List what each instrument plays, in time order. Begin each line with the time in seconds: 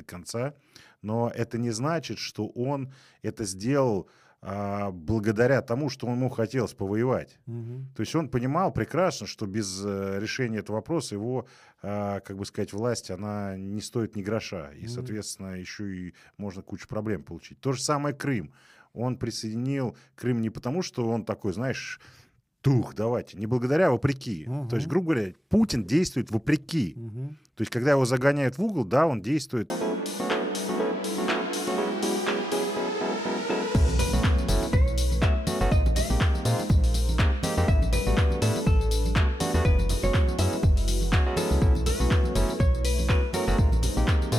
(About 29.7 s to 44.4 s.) Already playing: riser
29.81 tine electric piano F#3 A3 B3 C#4 E4, analog synth pad G3 D4 A4 B4, fm electric piano A4
30.06 open hi-hat
30.20 tine electric piano F#3 A3 B3 C#4 F#4
30.30 tine electric piano F#3 A3 B3 C#4 E4, fm electric piano A4, clap
30.55 open hi-hat
30.69 tine electric piano F#3 A3 B3 C#4 F#4
30.80 tine electric piano F#3 A3 B3 C#4 E4, fm electric piano A4
31.04 open hi-hat
31.18 tine electric piano F#3 A3 B3 C#4 F#4
31.29 tine electric piano F#3 A3 B3 C#4 E4, fm electric piano A4, clap
31.53 open hi-hat
31.67 tine electric piano F#3 A3 B3 C#4 F#4, open hi-hat
31.78 tine electric piano F#3 G#3 B3 C#4 E4, analog synth pad G#3 E4 F#4, fm electric piano G#4
32.03 tine electric piano F#3 G#3 B3 C#4 E4, fm electric piano G#4, open hi-hat
32.27 tine electric piano F#3 G#3 B3 C#4 E4, fm electric piano G#4, clap
32.52 tine electric piano F#3 G#3 B3 C#4 E4, fm electric piano G#4, open hi-hat
32.76 tine electric piano F#3 G#3 B3 C#4 E4
33.01 tine electric piano F#3 G#3 B3 C#4 E4
33.25 tine electric piano F#3 G#3 B3 C#4 E4
33.50 tine electric piano F#3 G#3 B3 C#4 E4, hollow-body jazz guitar A4
33.75 fm bass B1, tine electric piano F#3 A3 B3 C#4 E4, analog synth pad A3 E4 B4 C#5, kick, crash, tambourine, impact
33.89 tambourine, high conga
33.99 hollow-body jazz guitar B4, open hi-hat, tambourine, low conga
34.13 fm bass B1, tine electric piano F#3 A3 B3 C#4 F#4, tambourine
34.24 kick, clap, tambourine
34.38 tambourine, high conga
34.48 fm bass F#1, tine electric piano F#3 A3 B3 C#4 E4, open hi-hat, tambourine
34.62 tambourine, muted conga
34.73 fm bass B1, hollow-body jazz guitar C#5, kick, tambourine, high conga
34.88 tambourine
34.98 open hi-hat, tambourine
35.12 tambourine, high conga
35.22 tine electric piano F#3 A3 B3 C#4 F#4, hollow-body jazz guitar E5, kick, clap, tambourine
35.47 tine electric piano F#3 A3 B3 C#4 F#4, open hi-hat, tambourine, muted conga, high conga
35.61 fm bass F#1, tine electric piano F#3 A3 B3 C#4 F#4, tambourine
35.71 fm bass A#1, analog synth pad G#3 D#4 A#4 C5, tine electric piano A#3 C4 D#4, hollow-body jazz guitar D#5, kick, tambourine
35.86 tambourine, high conga
35.96 hollow-body jazz guitar F5, open hi-hat, tambourine, low conga
36.10 fm bass A#1, tine electric piano G#3 A#3 C4 D#4 G4, tambourine
36.21 kick, clap, tambourine
36.34 tambourine, high conga
36.45 fm bass A#2, tine electric piano G#3 A#3 C4 D#4 F4, open hi-hat, tambourine
36.59 tambourine, muted conga
36.69 fm bass A#1, kick, tambourine, muted conga, high conga
36.84 open hi-hat, tambourine
36.94 open hi-hat, tambourine, muted conga
37.09 tambourine, high conga
37.19 tine electric piano G#3 A#3 C4 D#4 G4, kick, clap, tambourine
37.43 tine electric piano G#3 A#3 C4 D#4 G4, open hi-hat, tambourine, high conga
37.57 fm bass F2, tine electric piano G#3 A#3 C4 D#4 G4, tambourine
37.68 fm bass A1, tine electric piano G3 A3 B3 D4 E4, analog synth pad G3 D4 A4 B4, hollow-body jazz guitar E5, kick, tambourine
37.82 tambourine, high conga
37.93 hollow-body jazz guitar B4, open hi-hat, tambourine, low conga
38.07 fm bass A1, tine electric piano G3 A3 B3 D4 F#4, tambourine
38.17 kick, clap, tambourine
38.31 tambourine, high conga
38.42 fm bass A2, tine electric piano G3 A3 B3 D4 E4, hollow-body jazz guitar A4, open hi-hat, tambourine
38.56 tambourine, muted conga
38.67 fm bass A1, hollow-body jazz guitar A4, kick, tambourine, high conga
38.81 tambourine
38.91 open hi-hat, tambourine
39.05 tambourine, high conga
39.16 tine electric piano G3 A3 B3 D4 F#4, kick, clap, tambourine
39.40 tine electric piano G3 A3 B3 D4 F#4, open hi-hat, tambourine, muted conga, high conga
39.54 fm bass E2, tine electric piano G3 A3 B3 D4 F#4, tambourine
39.65 fm bass F#1, tine electric piano F#3 G#3 E4, analog synth pad G#3 E4 F#4 B4, hollow-body jazz guitar B4, kick, tambourine
39.79 tambourine, high conga
39.89 open hi-hat, tambourine, low conga
40.03 fm bass F#1, tine electric piano F#3 G#3 B3 C#4 F#4, hollow-body jazz guitar C#5, tambourine
40.14 kick, clap, tambourine
40.27 tambourine, high conga
40.39 fm bass F#2, tine electric piano F#3 G#3 B3 C#4 E4, hollow-body jazz guitar E5, open hi-hat, tambourine
40.53 tambourine, muted conga
40.63 fm bass F#1, kick, tambourine, muted conga, high conga
40.77 open hi-hat, tambourine
40.88 open hi-hat, tambourine, muted conga
41.01 tambourine, high conga
41.12 tine electric piano F#3 G#3 B3 C#4 F#4, kick, clap, tambourine
41.26 tine electric piano F#3 G#3 B3 C#4 F#4
41.36 tine electric piano F#3 G#3 B3 C#4 E4, hollow-body jazz guitar A4, open hi-hat, tambourine, high conga
41.51 fm bass C#2, tambourine
41.62 fm bass B1, tine electric piano F#3 A3 B3 C#4 E4, analog synth pad A3 C#5, kick, tambourine
41.75 tambourine, high conga
41.86 hollow-body jazz guitar B4, open hi-hat, tambourine, low conga
42.00 fm bass B1, tine electric piano F#3 A3 B3 C#4 F#4, tambourine
42.11 kick, clap, tambourine
42.24 tambourine, high conga
42.35 fm bass F#1, tine electric piano F#3 A3 B3 C#4 E4, open hi-hat, tambourine
42.42 hollow-body jazz guitar A4
42.49 tambourine, muted conga
42.60 fm bass B1, hollow-body jazz guitar C#5, kick, tambourine, high conga
42.74 tambourine
42.85 hollow-body jazz guitar B4, open hi-hat, tambourine
42.99 tambourine, high conga
43.09 tine electric piano F#3 A3 B3 C#4 F#4, hollow-body jazz guitar B4, kick, clap, tambourine
43.33 tine electric piano F#3 A3 B3 C#4 F#4, hollow-body jazz guitar A#4, open hi-hat, tambourine, muted conga, high conga
43.48 fm bass F#1, tine electric piano F#3 A3 B3 C#4 F#4, tambourine
43.58 fm bass A#1, tine electric piano G#3 A#3 C4 D#4, analog synth pad G#3 D#4 A#4 C5, kick, tambourine
43.72 tambourine, high conga
43.83 open hi-hat, tambourine, low conga
43.97 fm bass A#1, tine electric piano G#3 A#3 C4 D#4 G4, tambourine
44.08 kick, clap, tambourine
44.22 tambourine, high conga
44.32 fm bass A#2, tine electric piano G#3 A#3 C4 D#4 F4, open hi-hat, tambourine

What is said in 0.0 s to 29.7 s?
конца, но это не значит, что он это сделал а, благодаря тому, что ему хотелось повоевать. Угу. То есть он понимал прекрасно, что без а, решения этого вопроса его, а, как бы сказать, власть, она не стоит ни гроша. И, угу. соответственно, еще и можно кучу проблем получить. То же самое Крым. Он присоединил Крым не потому, что он такой, знаешь, тух, давайте, не благодаря, а вопреки. Угу. То есть, грубо говоря, Путин действует вопреки. Угу. То есть, когда его загоняют в угол, да, он действует